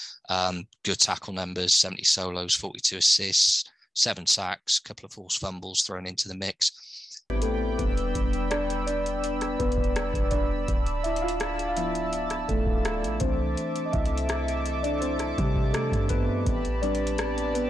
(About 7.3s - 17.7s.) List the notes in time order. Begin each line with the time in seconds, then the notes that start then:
Already playing: A1 G3 B3 C4 D4 G4 B4 C5 D5 G5 B5 D6
7.42 A3 A4, closed hi-hat
7.78 E1 G3 B3 D4 B4 D5 B5 E6, kick, closed hi-hat
7.97 closed hi-hat
8.15 E1, kick, closed hi-hat
8.33 closed hi-hat
8.50 D4 D5, cross-stick, closed hi-hat
8.70 closed hi-hat
8.87 D4 D5, closed hi-hat
9.06 closed hi-hat
9.24 closed hi-hat
9.41 cross-stick, closed hi-hat
9.59 E1 B3 B4, kick, closed hi-hat
9.72 closed hi-hat
9.77 kick
9.84 closed hi-hat
9.96 cross-stick, closed hi-hat
10.14 E1, kick, closed hi-hat
10.31 D4 D5, kick, closed hi-hat
10.68 D1 A5, kick, closed hi-hat
10.86 closed hi-hat
11.03 E4 E5, closed hi-hat
11.15 E5, closed hi-hat
11.21 F4 F5
11.28 closed hi-hat
11.40 cross-stick, closed hi-hat
11.59 closed hi-hat
11.69 F5
11.76 F3 B3 E4 E5, closed hi-hat
11.95 closed hi-hat
12.13 closed hi-hat
12.30 cross-stick, closed hi-hat
12.48 D1 A3 A4, kick, closed hi-hat
12.67 kick
12.85 cross-stick, closed hi-hat
13.04 A1, closed hi-hat
13.20 C2 E3 A3 C4 D4 A4 C5 E5 A5 D6, kick, closed hi-hat
13.57 closed hi-hat
13.76 closed hi-hat
13.85 D#5
13.93 C2 E4 E5, kick, closed hi-hat
14.05 closed hi-hat
14.17 closed hi-hat
14.29 cross-stick, closed hi-hat
14.48 closed hi-hat
14.66 closed hi-hat
14.83 D4 D5, closed hi-hat
15.01 C4 C5, closed hi-hat
15.19 cross-stick, closed hi-hat
15.37 C3 G3 G4, kick, closed hi-hat
15.56 kick
15.73 A3 A4, cross-stick, closed hi-hat
15.92 G2, kick, closed hi-hat
16.09 B3 B4, kick, closed hi-hat
16.46 A1 G4 D5 A5 B5, kick, closed hi-hat
16.65 closed hi-hat
16.82 G3 B3 C4 D4 D5, closed hi-hat
16.95 closed hi-hat
17.07 closed hi-hat
17.18 cross-stick, closed hi-hat
17.38 closed hi-hat
17.54 B3 B4, closed hi-hat